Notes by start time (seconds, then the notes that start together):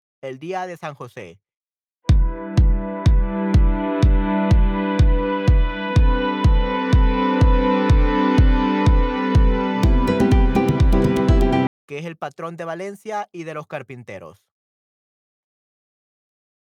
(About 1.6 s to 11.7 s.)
2.09 G3 D4 E4 B4, kick
2.57 kick
3.06 kick
3.54 kick
4.03 kick
4.51 kick
4.99 kick
5.48 kick
5.96 G3 C4 D4 A4, kick
6.44 kick
6.93 kick
7.41 kick
7.90 kick
8.38 kick
8.86 kick
9.35 kick
9.83 C3 G3 B3 C4 E4 G4, kick, muted conga
10.07 B4, muted conga
10.20 G3 B3 C4 E4 G4, high conga
10.31 G4, kick, muted conga
10.55 G3 B3 C4 E4 G4, high conga
10.69 muted conga, low conga
10.80 kick
10.93 G3 B3 C4 E4 G4, muted conga
11.04 B4, low conga
11.16 muted conga, high conga
11.28 G3 B3 C4 E4 G4, kick
11.41 G4, muted conga
11.52 G4